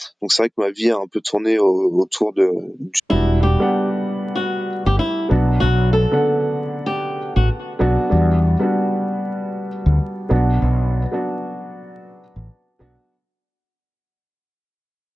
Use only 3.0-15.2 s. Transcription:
3.09 3.55 E1 loud
3.09 3.52 G3 medium
3.09 3.53 B3 medium
3.09 3.53 D4 medium
3.09 3.39 E4 loud
3.09 3.54 F#4 medium
3.43 3.89 G4 medium
3.59 4.67 G3 medium
3.59 4.67 B3 medium
3.59 4.68 D4 medium
3.59 4.68 F#5 medium
4.35 4.82 F#4 medium
4.86 4.98 G1 medium
4.86 4.98 G4 medium
4.99 5.27 E4 medium
5.29 5.58 B1 loud
5.29 5.98 F#3 medium
5.29 5.99 B3 medium
5.29 5.99 D4 medium
5.29 6.00 F#4 medium
5.60 6.05 B1 loud
5.60 5.89 F#4 loud
5.93 6.39 A4 medium
6.12 7.18 D3 medium
6.12 7.18 B3 medium
6.12 7.19 D4 medium
6.12 7.19 F#5 medium
6.86 7.32 G4 medium
7.36 7.48 A1 medium
7.36 7.48 F#4 medium
7.79 7.96 B1 medium
7.79 8.08 F#3 medium
7.79 8.08 B3 medium
7.79 8.08 D4 medium
7.79 8.09 F#4 loud
8.09 8.54 E2 loud
8.09 8.53 G3 medium
8.09 8.53 B3 medium
8.09 8.53 D4 medium
8.09 8.54 F#4 medium
8.60 9.67 G3 medium
8.60 9.67 B3 medium
8.60 9.68 D4 medium
8.60 9.68 F#4 medium
9.86 9.98 D2 medium
10.29 10.58 B1 medium
10.29 10.98 F#3 medium
10.29 10.99 B3 medium
10.29 10.99 D4 medium
10.29 11.00 F#4 medium
10.62 11.04 B1 loud
11.12 12.18 F#3 medium
11.12 12.18 B3 medium
11.12 12.19 D4 medium
11.12 12.19 F#4 medium
12.36 12.48 A1 medium
12.79 12.96 B1 medium
12.79 13.07 F#3 medium
12.79 13.08 B3 medium
12.79 13.08 D4 medium
12.79 13.09 F#4 loud

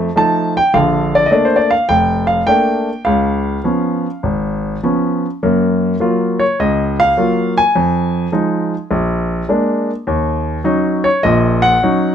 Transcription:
0.00 0.13 C6 medium
0.16 0.56 F3 soft
0.16 0.56 A3 soft
0.16 0.57 D#4 soft
0.16 0.53 A5 medium
0.57 0.75 G5 medium
0.74 1.24 A#1 medium
0.74 1.24 D3 medium
0.74 1.14 F5 medium
1.15 1.29 D5 medium
1.26 1.34 D#5 medium
1.31 1.72 A3 soft
1.31 1.72 A#3 soft
1.31 1.73 D4 medium
1.31 1.45 D5 medium
1.45 1.58 C5 medium
1.56 1.69 D5 medium
1.71 1.90 F5 medium
1.89 2.40 F1 medium
1.89 2.25 G5 medium
2.27 2.45 F5 medium
2.47 2.88 A3 soft
2.47 2.88 A#3 soft
2.47 2.88 D4 soft
2.47 3.07 G5 medium
3.05 3.56 C#2 medium
3.05 4.78 F5 medium
3.64 4.05 F3 soft
3.64 4.05 B3 soft
3.64 4.05 C#4 soft
4.23 4.75 G#1 medium
4.83 5.25 F3 soft
4.83 5.25 B3 soft
4.83 5.25 C#4 soft
5.43 5.93 F#2 medium
5.43 5.93 A#3 medium
6.00 6.41 F#3 soft
6.00 6.41 A#3 soft
6.00 6.42 F4 medium
6.39 6.59 C#5 medium
6.59 7.10 C#2 medium
6.59 6.96 D#5 medium
7.00 7.53 F5 loud
7.17 7.58 F#3 soft
7.17 7.58 A#3 soft
7.17 7.58 F4 soft
7.57 8.30 G#5 medium
7.75 8.25 F2 medium
8.32 8.73 F3 soft
8.32 8.73 G#3 soft
8.32 8.74 D#4 medium
8.91 9.41 A#1 medium
9.49 9.90 G#3 soft
9.49 9.90 A#3 soft
9.49 9.90 D4 medium
10.07 10.57 D#2 medium
10.64 11.06 F#3 medium
10.64 11.06 C#4 soft
10.64 11.06 D#4 medium
11.04 11.22 C#5 medium
11.23 11.75 A#1 medium
11.23 11.75 A#2 medium
11.23 11.64 D#5 medium
11.62 12.15 F#5 medium
11.83 12.15 F#3 medium
11.83 12.15 C#4 soft
11.83 12.15 D#4 medium

